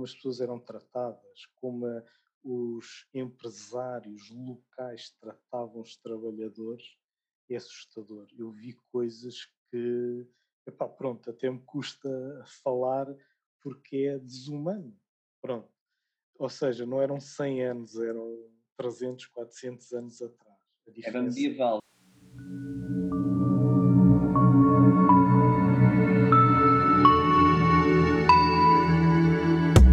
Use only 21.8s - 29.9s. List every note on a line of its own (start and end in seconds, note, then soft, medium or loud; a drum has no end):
21.89 25.79 B2 medium
21.89 25.79 F#3 medium
21.89 25.79 C#4 medium
21.89 29.72 D4 medium
21.89 29.72 A4 medium
22.38 23.08 F#6 medium
23.12 23.82 D6 medium
24.35 25.05 C#6 medium
25.09 25.32 B5 medium
25.83 29.72 E2 medium
25.83 29.72 E3 medium
25.83 27.77 F#4 medium
26.32 27.02 E6 medium
27.05 27.75 C#6 medium
27.80 29.74 E4 medium
28.29 28.75 B5 medium
29.76 29.92 B1 loud
29.76 kick loud
29.76 closed hi-hat medium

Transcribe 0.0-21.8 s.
as pessoas eram tratadas, como os empresários locais tratavam os trabalhadores, é assustador. Eu vi coisas que, epá, pronto, até me custa falar porque é desumano. Pronto, ou seja, não eram 100 anos, eram 300, 400 anos atrás. Era medieval,